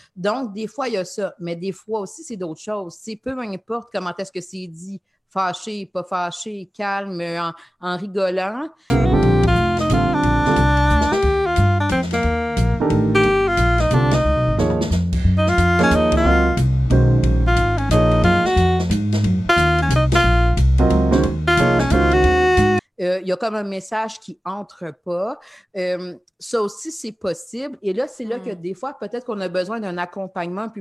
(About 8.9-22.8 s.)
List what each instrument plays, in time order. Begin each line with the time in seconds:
Already playing: tenor saxophone A#3
8.90 upright bass C2, grand piano C#3 F#3 B3 E4 G#4
9.01 upright bass A#1
9.05 tenor saxophone F#4
9.11 upright bass G1, grand piano D3 G3 C4 F4 A4, tenor saxophone G4
9.22 upright bass A#1, ride
9.43 kick, ride
9.48 tenor saxophone F4
9.55 upright bass F1, hi-hat pedal
9.77 tenor saxophone D#4, snare, ride
9.89 upright bass A1, grand piano D3 G3 C4 F4 A4, hi-hat pedal, ride
9.93 tenor saxophone F4
10.14 tenor saxophone D4
10.23 upright bass A#1, ride
10.44 grand piano D3 G3 C4 F4 A4, muted upright bass stroke, snare
10.56 upright bass C2, hi-hat pedal, ride
10.77 ride
10.89 upright bass D2, hi-hat pedal
11.01 snare
11.11 tenor saxophone G4, muted upright bass stroke, snare
11.22 upright bass D#2, kick, ride
11.46 tenor saxophone F4
11.56 upright bass G2, hi-hat pedal, ride
11.80 tenor saxophone D4
11.89 upright bass F2, tenor saxophone C4, hi-hat pedal, ride
12.02 snare
12.11 tenor saxophone A#3, snare, ride
12.23 upright bass D#2, ride
12.57 upright bass A#1, hi-hat pedal, ride
12.77 grand piano D#3 A4 A#4, muted upright bass stroke
12.81 grand piano D4 G4
12.90 upright bass A1, ride
13.15 tenor saxophone G4
13.23 upright bass G1, ride
13.48 tenor saxophone F4
13.57 upright bass A#1, hi-hat pedal, ride
13.78 tenor saxophone D#4, snare, ride
13.90 upright bass C2, grand piano D3 G3 C4 F4 A4, tenor saxophone D4, hi-hat pedal, ride
14.11 tenor saxophone D#4, snare, ride
14.24 upright bass C#2
14.35 upright bass B1
14.47 upright bass G#1
14.57 upright bass D#2, grand piano F3 A#3 D#4 G#4 C#5, snare
14.70 floor tom
14.81 snare
14.90 upright bass F2, snare, hi-hat pedal
15.12 kick, crash
15.24 upright bass F#2
15.38 tenor saxophone D#4
15.46 tenor saxophone F4, snare
15.57 upright bass F2, hi-hat pedal, ride
15.79 grand piano F3 A#3 D#4 G#4 C#5, snare, ride
15.83 tenor saxophone C#4
15.90 upright bass D#2, hi-hat pedal, ride
15.95 tenor saxophone D#4
16.12 kick, ride
16.17 tenor saxophone F4
16.24 upright bass C#2, grand piano F#3 C4 F4 A#4 D#5
16.57 upright bass C2, hi-hat pedal, ride
16.90 upright bass B1, grand piano D#3 G#3 C#4 F#4 C5, ride
17.23 upright bass A#1, ride
17.47 tenor saxophone F4
17.56 upright bass G#1, hi-hat pedal, ride
17.78 tenor saxophone C#4, ride
17.89 upright bass A#1, grand piano F3 A#3 D#4 C#5, tenor saxophone D#4, hi-hat pedal, ride
17.94 grand piano G#4
18.11 ride
18.22 upright bass F#2, tenor saxophone F4, ride
18.43 tenor saxophone F#4, muted upright bass stroke, snare
18.56 upright bass F2, hi-hat pedal, ride
18.79 snare
18.89 upright bass G#2, hi-hat pedal, ride
19.12 snare, ride
19.24 upright bass F#2, ride
19.45 muted upright bass stroke
19.49 tenor saxophone F4
19.56 upright bass D#2, hi-hat pedal, ride
19.78 tenor saxophone C#4, ride
19.89 upright bass C2, hi-hat pedal, ride
19.96 tenor saxophone D#4
20.12 tenor saxophone F4, snare, ride
20.24 upright bass A#1
20.57 upright bass C2, hi-hat pedal, ride
20.78 grand piano F#3 C4 F4 A#4 D#5, ride
20.90 upright bass C#2, ride
21.11 grand piano D#3 G#3 C#4 F#4 C5, snare
21.23 upright bass D#2, ride
21.48 tenor saxophone F4
21.57 upright bass C2, grand piano F3 A#3 D#4 G#4 C#5, hi-hat pedal, ride
21.79 tenor saxophone C#4, snare
21.90 upright bass C#2, grand piano D#3 G#3 C#4 F#4 C5, tenor saxophone F4, hi-hat pedal, ride
22.11 tenor saxophone F#4, ride
22.23 upright bass D#2, ride
22.57 upright bass G#2, hi-hat pedal, ride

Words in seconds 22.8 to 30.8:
Euh, il y a comme un message qui entre pas. Euh, ça aussi, c'est possible. Et là, c'est là que des fois, peut-être qu'on a besoin d'un accompagnement un peu